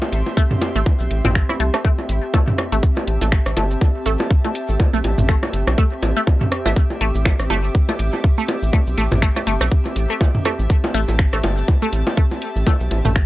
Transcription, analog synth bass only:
0.12 A1
0.75 A1
1.00 B1
1.11 A1
1.25 A1
1.60 C2
2.09 A1
2.72 A1
3.08 A1
3.21 A1
3.46 A1
3.57 G1
4.06 A1
4.69 A1
4.94 B1
5.04 A1
5.18 A1
5.53 G1
5.67 B1
6.03 A1
6.66 A1
7.01 A1
7.15 A1
7.39 A1
7.50 G1
7.99 A1
8.63 A1
8.87 B1
8.98 A1
9.12 A1
9.47 G1
9.61 B1
9.96 A1
10.59 A1
10.94 A1
11.09 A1
11.33 A1
11.44 G1
11.93 A1
12.56 A1
12.81 B1
12.91 A1
13.05 A1

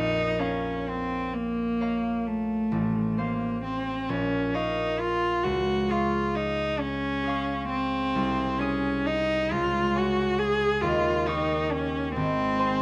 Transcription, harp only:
Already playing: A#1
0.39 C#5 F5 A#5
1.80 C#5 F5 A#5
2.72 A1
3.18 C5 F5 C6
4.09 A#1
4.54 A#4 F5 C#6
5.44 C#2
5.88 G#4 F5 C#6
7.24 G#4 F5
7.29 C#6
8.15 C2
8.60 G#4 G#5 D#6
9.51 C#2
9.95 C#5 G#5 C#6
10.83 D#2
11.26 A#4 G5 C#6
12.16 G#1
12.59 C5 G#5 C6

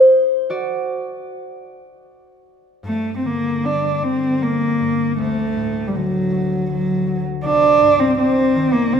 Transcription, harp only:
Already playing: D#4 C5 D#5
0.50 F#4 D5
2.83 G2
3.24 D3
3.63 G3
4.03 D3
4.41 G3
4.80 G2
5.18 D2
5.57 A2
5.94 D3
6.32 F#3
6.69 D3
7.06 F#3
7.44 C2
7.81 G2
8.18 C3
8.54 D#3
8.93 C3

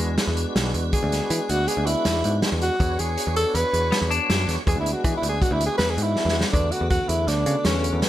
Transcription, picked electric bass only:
0.00 E2
0.27 E2
0.56 B1
0.74 E2
1.03 D2
1.30 E3
1.50 D2
1.77 D2
2.06 E2
2.25 G#2
2.52 E2
2.80 E2
2.99 E2
3.27 E2
3.54 E2
3.73 E2
4.02 E2
4.30 F#2
4.48 E2
4.67 E2
4.76 D2
5.05 E3
5.22 D2
5.51 D2
5.79 E2
5.97 G#2
6.25 E2
6.54 E2
6.81 E2
7.09 E2
7.27 D2
7.46 C#3
7.65 E2
7.93 E2

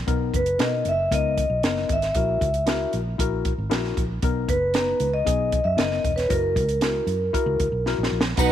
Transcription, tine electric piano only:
0.07 B3 D#4 A#4
0.58 B3 D#4 A#4
1.11 B3 D#4 A#4
1.64 B3 D#4 A#4
2.15 E4 F#4 A#4
2.66 E4 F#4 A#4
3.18 E4 F#4 A#4
3.70 E4 F#4 A#4
4.22 B3 D#4 A#4
4.74 B3 D#4 A#5
5.25 B3 D#4 G#4
5.77 B3 D#4 A#4
6.29 E4 F#4 A#4
6.81 E4 F#4 A#4
7.33 E4 F#4 A#4
7.86 E4 F#4 A#4
8.37 B3 D#4 A#5

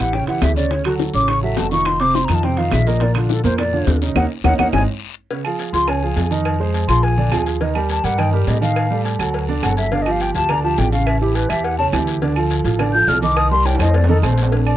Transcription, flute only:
0.00 F#5
0.14 G5
0.28 F#5
0.43 E5
0.57 D5
0.72 C#5
0.85 F#4
1.15 D6
1.29 C#6
1.43 E5
1.58 A5
1.71 C#6
1.86 C6
2.00 D6
2.15 C6
2.25 A#5
2.35 A5
2.44 G5
2.58 F5
2.73 E5
2.87 D#5
3.03 D5
3.16 F4
3.30 A4
3.45 C5
3.59 D5
4.17 F#5
4.45 F#5
4.59 F#5
4.74 G#5
5.74 C6
5.89 G#5
6.89 C6
7.03 G#5
7.91 A5
8.04 F#5
8.19 G5
8.33 A#4
8.48 D#5
8.62 F5
9.63 F#5
9.77 E5
9.92 F5
10.02 D#5
10.11 F5
10.21 G5
10.35 A5
10.50 A#5
10.63 A5
10.79 G5
10.92 F5
11.06 E5
11.21 G4
11.35 B4
11.49 E5
11.64 F#5
11.78 A5
12.94 G6
13.09 F6
13.23 D6
13.37 D#6
13.51 C6
13.66 G5
13.80 D#5
13.95 D5
14.09 A4

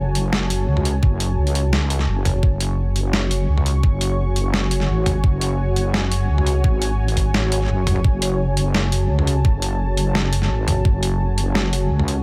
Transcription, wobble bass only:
Already playing: F#1
0.68 C#2
1.03 F#1
1.38 C#2
2.08 F#1
2.43 F#1
3.48 C#2
3.83 F#1
4.89 G#1
5.24 F#1
6.29 C#2
6.64 G#1
7.70 F#1
8.05 F#1
9.10 C#2
9.45 F#1
10.50 G#1
10.85 F#1
11.90 C#2

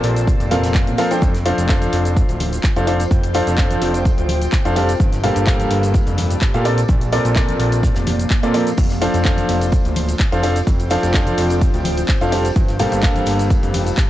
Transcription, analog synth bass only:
0.04 A#1
0.40 F1
0.87 A#1
1.22 F1
1.58 F1
1.93 F1
2.29 D1
2.76 F1
3.11 F1
3.47 F1
3.82 F1
4.18 D1
4.65 F1
5.00 G1
5.36 G1
5.71 G1
6.07 F1
6.54 A#1
6.89 A#1
7.25 A#1
7.60 A#1
7.96 F1
8.43 A#2
8.78 F1
9.14 F1
9.49 F1
9.85 D1
10.32 F1
10.67 F1
11.03 F1
11.38 F1
11.74 D1
12.21 F1
12.56 G1
12.92 G1
13.27 G1
13.63 F1

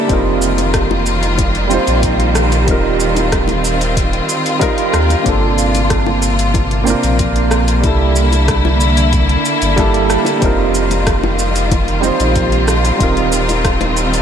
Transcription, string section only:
Already playing: A#3
0.09 D#3 G3 F4
2.67 C4 F4
5.27 C3 A#3
7.84 D3 E4
10.42 D#3 G3 F4
13.00 C4

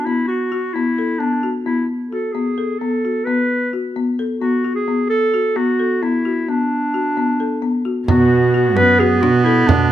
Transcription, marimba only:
0.07 B3
0.52 F#4
0.75 B3
0.98 A4
1.20 B3
1.43 F#4
1.66 B3
2.13 F#4
2.35 B3
2.58 A4
2.81 B3
3.05 F#4
3.27 B3
3.73 F#4
3.96 B3
4.19 A4
4.41 B3
4.64 F#4
4.88 B3
5.34 F#4
5.56 B3
5.79 A4
6.03 B3
6.25 F#4
6.48 B3
6.94 F#4
7.17 B3
7.40 A4
7.62 B3
7.85 F#4
8.08 B3
8.54 F#4
8.77 B3
9.00 F#4
9.23 D4
9.46 A4
9.69 B3

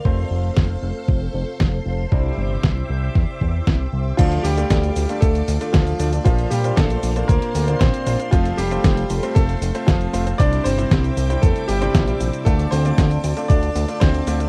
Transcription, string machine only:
Already playing: F5 C6
0.05 A4 C5
2.11 E5 G5 D6
4.19 A4 D5 F5 D6
6.25 C5 F5 C6
8.32 A4 C5
10.39 E5 G5 D6
12.46 A4 D5 A5

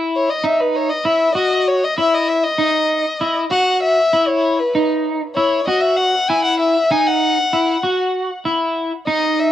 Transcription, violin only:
0.16 C#5
0.30 D#5
0.44 E5
0.60 B4
0.76 C#5
0.89 D#5
1.06 E5
1.34 D#5
1.67 C#5
1.84 D#5
1.98 E5
2.14 D#5
2.28 E5
2.44 D#5
3.51 F#5
3.83 E5
4.28 C#5
4.59 B4
5.36 C#5
5.67 D#5
5.81 E5
5.96 F#5
6.28 G#5
6.44 F#5
6.59 E5
6.91 G#5
7.07 F#5
9.07 D#5
9.40 E5

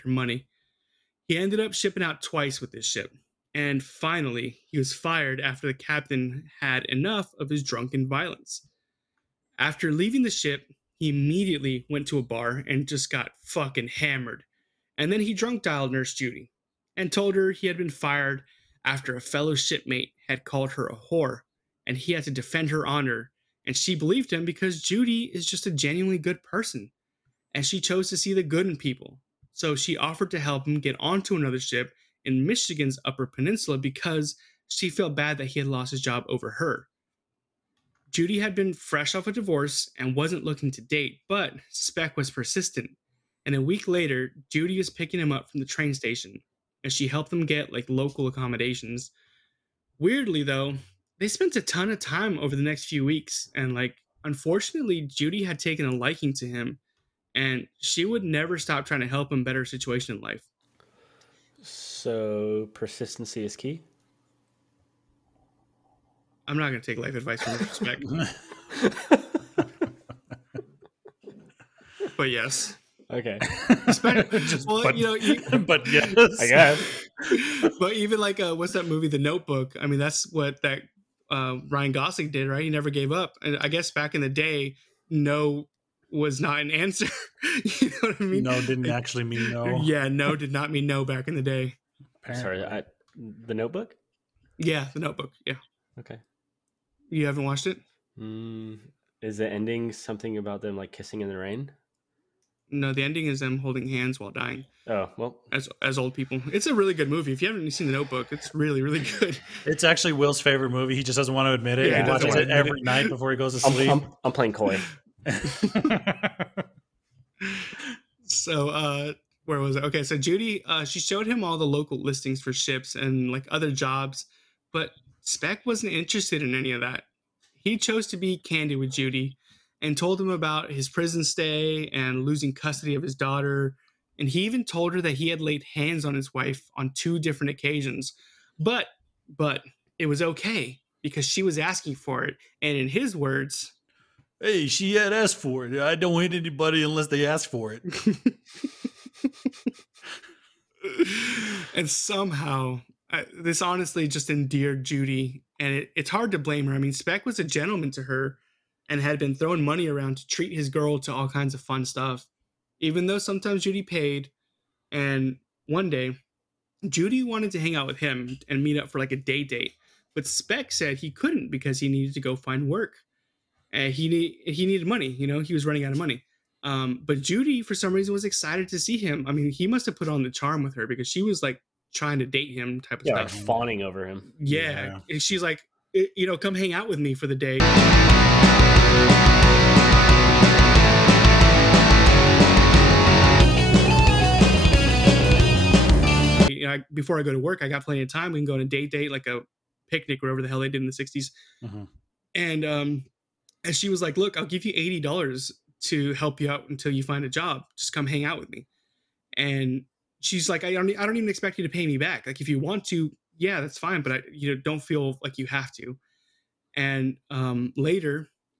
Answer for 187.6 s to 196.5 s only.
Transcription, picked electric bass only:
187.60 A1
187.76 A1
187.93 A1
188.09 B1
188.25 B1
188.41 B1
188.59 B1
188.76 B1
188.92 B1
189.08 B1
189.26 B1
189.42 B1
189.58 B1
189.75 B1
189.92 B1
190.09 B1
190.25 B1
190.40 B1
190.58 B1
190.75 A1
190.90 A1
191.06 A1
191.24 A1
191.40 A1
191.55 A1
191.71 A1
191.90 A1
192.06 F#1
192.22 F#1
192.38 F#1
192.56 F#1
192.73 F#1
192.89 F#1
193.05 F#1
193.21 F#1
193.40 B1
193.72 B1
193.87 B1
194.06 B1
194.21 B1
194.38 B1
194.54 E2
194.73 B1
194.87 B1
195.04 B1
195.22 B1
195.39 B1
195.54 F#2
195.71 B1
195.88 D2
196.03 D2
196.37 D2

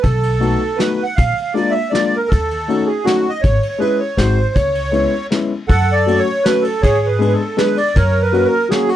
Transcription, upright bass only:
0.04 B1
1.18 A#1
2.32 D#2
3.44 G#1
4.17 G#1
4.56 C#2
5.69 F#2
6.84 G#2
7.96 F#2

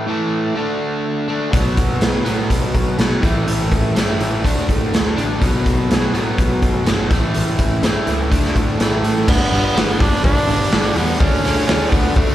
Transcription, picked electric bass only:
1.53 B1
1.78 B1
2.01 B1
2.25 A2
2.50 B1
2.74 B1
2.98 B1
3.23 A1
3.47 A1
3.71 A1
3.95 G2
4.19 A1
4.44 D2
4.69 A2
4.93 D2
5.17 A1
5.41 B1
5.66 B1
5.90 B1
6.14 A2
6.38 B1
6.62 B1
6.87 G1
7.10 A1
7.35 A1
7.59 A1
7.83 G2
8.07 C#2
8.32 D2
8.56 A2
8.79 A1
9.03 A2
9.28 G1
9.52 G1
9.76 G1
10.00 G1
10.24 G1
10.49 G1
10.72 G1
10.96 E2
11.20 D2
11.68 D2
11.92 D2
12.16 D2

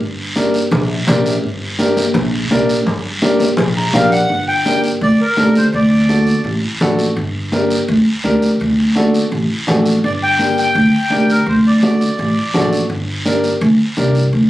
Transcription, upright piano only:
0.36 D4 G4 A#4
1.07 D4 G4 A#4
1.79 D4 G4 A#4
2.51 D4 G4 A#4
3.22 D4 G4 A#4
3.77 A#5
3.94 D4 G4 A#4 G5
4.12 D5
4.65 D4 G4 A#4
5.37 D4 G4 A4
6.09 D4 F#4 A4
6.81 D4 F#4 A4
7.52 D4 G4 A#4
8.24 D4 G4 A#4
8.95 D4 F#4 A4
9.67 D4 F#4 A4
10.39 D4 G4 A#4
11.11 D4 G4 A#4
11.83 D4 F#4 A4
12.54 D4 F#4 A4
13.25 D4 G4 A#4
13.97 D4 G4 A#4

